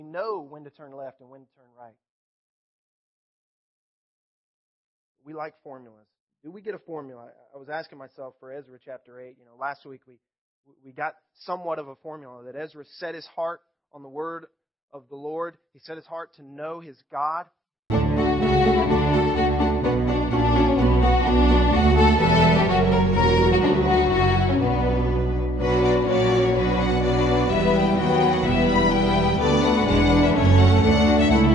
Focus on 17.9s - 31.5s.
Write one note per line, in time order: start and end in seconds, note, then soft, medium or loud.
17.91 18.35 D2 medium
17.91 18.35 D3 medium
17.91 18.00 A3 soft
17.91 18.01 D4 medium
17.91 18.00 A4 soft
17.91 17.99 F#5 soft
18.16 18.24 A3 soft
18.16 18.39 F#4 medium
18.16 18.25 A4 soft
18.16 18.25 F#5 soft
18.40 18.83 C#2 medium
18.40 18.83 C#3 medium
18.40 18.48 A3 soft
18.40 18.75 F#4 medium
18.40 18.48 A4 soft
18.40 18.49 E5 soft
18.65 18.73 A3 soft
18.65 18.73 A4 soft
18.65 18.74 E5 soft
18.78 18.89 E4 soft
18.88 19.31 D2 medium
18.88 19.31 D3 medium
18.88 18.98 A3 soft
18.88 19.12 D4 medium
18.88 18.97 F#4 soft
18.88 18.99 F#5 soft
19.12 19.22 A3 soft
19.12 19.21 F#4 soft
19.12 19.36 A4 medium
19.12 19.21 F#5 soft
19.36 19.78 D2 medium
19.36 19.79 D3 medium
19.36 19.45 A3 soft
19.36 19.44 F#4 medium
19.36 19.45 F#4 soft
19.36 19.45 F#5 soft
19.60 19.69 A3 soft
19.60 19.68 D4 medium
19.60 19.69 F#4 soft
19.60 19.69 F#5 soft
19.84 20.26 B1 medium
19.84 20.26 B2 medium
19.84 19.92 B3 medium
19.84 19.92 D4 soft
19.84 19.92 F#4 medium
19.84 19.92 F#5 soft
20.07 20.31 D4 medium
20.07 20.16 D4 soft
20.07 20.17 F#4 soft
20.07 20.15 F#5 soft
20.31 20.73 A#1 medium
20.31 20.73 A#2 medium
20.31 20.40 C#4 soft
20.31 20.66 D4 medium
20.31 20.40 F#4 soft
20.31 20.39 F#5 soft
20.55 20.63 C#4 soft
20.55 20.63 F#4 soft
20.55 20.64 F#5 soft
20.67 20.78 C#4 soft
20.78 21.20 B1 medium
20.78 21.20 B2 medium
20.78 21.02 B3 medium
20.78 20.88 B3 medium
20.78 20.88 F#4 soft
20.78 20.86 F#5 medium
21.02 21.11 B3 soft
21.02 21.25 F#4 medium
21.02 21.11 F#4 soft
21.02 21.11 F#5 soft
21.25 21.67 B1 medium
21.25 21.67 B2 medium
21.25 21.35 B3 medium
21.25 21.72 D4 medium
21.25 21.35 F#4 medium
21.25 21.34 F#5 soft
21.49 21.58 B3 soft
21.49 21.58 F#4 medium
21.49 21.57 F#5 medium
21.72 22.17 D2 medium
21.72 22.16 A3 medium
21.72 22.16 F#4 medium
21.72 21.96 F#4 medium
21.72 22.16 F#5 medium
21.97 22.20 A4 medium
22.19 22.68 E1 medium
22.19 22.67 E2 medium
22.19 22.64 G3 medium
22.19 22.55 A4 medium
22.19 22.64 B4 medium
22.19 22.64 E5 medium
22.57 22.68 G4 medium
22.67 23.14 F#1 medium
22.67 23.14 F#2 medium
22.67 24.57 F#3 medium
22.67 22.76 F#4 medium
22.67 23.12 A#4 medium
22.67 23.58 C#5 medium
22.93 23.01 A#4 medium
23.15 23.63 E1 medium
23.15 23.62 E2 medium
23.15 24.07 F#4 medium
23.15 23.51 A#4 medium
23.52 23.57 F#4 medium
23.62 24.10 D2 medium
23.62 23.71 D4 medium
23.62 24.08 B4 medium
23.87 24.10 F#4 medium
24.11 24.60 F#1 medium
24.11 24.60 F#2 medium
24.11 24.58 E4 soft
24.11 24.48 F#4 medium
24.11 24.58 A#4 soft
24.50 24.54 C#4 soft
24.60 25.38 B1 soft
24.60 25.38 B2 soft
24.60 25.35 F#3 soft
24.60 25.10 B3 medium
24.60 25.36 D4 soft
24.60 25.36 B4 soft
25.59 26.05 B1 soft
25.59 26.05 B2 soft
25.59 26.04 F#3 soft
25.59 26.05 D4 soft
25.59 26.05 F#4 soft
25.59 25.83 B4 medium
25.59 26.05 B4 soft
25.84 25.92 D5 medium
26.07 26.55 A#1 soft
26.07 26.55 A#2 soft
26.07 26.55 F#3 soft
26.07 26.56 C#4 soft
26.07 26.54 F#4 soft
26.07 26.55 C#5 soft
26.07 26.43 D5 medium
26.45 26.56 C#5 medium
26.55 27.51 B1 soft
26.55 27.51 B2 medium
26.55 27.02 F#3 soft
26.55 27.02 D4 soft
26.55 27.02 F#4 soft
26.55 27.02 B4 soft
26.55 26.79 B4 medium
26.80 27.04 F#5 medium
27.03 27.50 F#3 soft
27.03 27.50 D4 medium
27.03 27.50 F#4 soft
27.03 27.50 B4 soft
27.03 27.50 D5 medium
27.50 27.97 E1 medium
27.50 27.97 E2 soft
27.50 27.98 G3 soft
27.50 27.97 B3 soft
27.50 27.98 E4 soft
27.50 27.98 B4 soft
27.50 27.74 E5 medium
27.75 27.97 G5 medium
27.98 28.44 D#2 medium
27.98 28.46 F#3 medium
27.98 28.45 B3 medium
27.98 28.45 F#4 soft
27.98 28.44 B4 soft
27.98 28.33 G5 medium
28.34 28.45 F#5 medium
28.45 29.40 E1 medium
28.45 29.40 E2 medium
28.45 28.91 G3 medium
28.45 28.90 B3 soft
28.45 28.92 E4 soft
28.45 28.92 B4 medium
28.45 28.69 E5 medium
28.67 28.91 B5 medium
28.92 29.39 G3 medium
28.92 29.38 B3 medium
28.92 29.39 E4 medium
28.92 29.39 B4 medium
28.92 29.40 G5 medium
29.39 29.79 D2 medium
29.39 29.80 D2 medium
29.39 29.84 A3 medium
29.39 29.51 A3 medium
29.39 29.84 B3 medium
29.39 30.31 B4 medium
29.39 29.63 D5 medium
29.52 29.64 B3 medium
29.64 29.76 D4 soft
29.64 29.87 F#5 medium
29.76 29.87 F#4 medium
29.87 30.27 E1 medium
29.87 30.27 E2 medium
29.87 29.98 G#3 medium
29.87 30.35 G#3 medium
29.87 30.35 D4 medium
29.87 30.22 F#5 medium
29.99 30.11 B3 medium
30.10 30.22 D4 soft
30.22 30.34 E4 medium
30.22 30.35 E5 medium
30.34 30.75 F#1 medium
30.34 30.75 F#2 medium
30.34 30.45 A3 medium
30.34 31.29 A3 medium
30.34 30.83 C#4 medium
30.34 30.70 A4 medium
30.34 30.58 C#5 medium
30.46 30.58 C#4 medium
30.59 30.71 F#4 soft
30.59 30.82 F#5 medium
30.71 30.83 A4 medium
30.82 31.22 D2 medium
30.82 30.93 A3 medium
30.82 31.30 D4 medium
30.82 31.18 F#5 medium
30.94 31.06 D4 medium
31.06 31.18 F#4 medium
31.19 31.30 A4 medium
31.19 31.31 E5 medium
31.30 31.55 C#2 medium
31.30 31.55 A3 medium
31.30 31.55 E4 medium
31.30 31.55 A4 medium
31.30 31.39 F#5 medium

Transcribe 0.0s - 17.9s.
know when to turn left and when to turn right. We like formulas. Do we get a formula? I was asking myself for Ezra chapter 8. You know, last week we, we got somewhat of a formula that Ezra set his heart on the word of the Lord. He set his heart to know his God,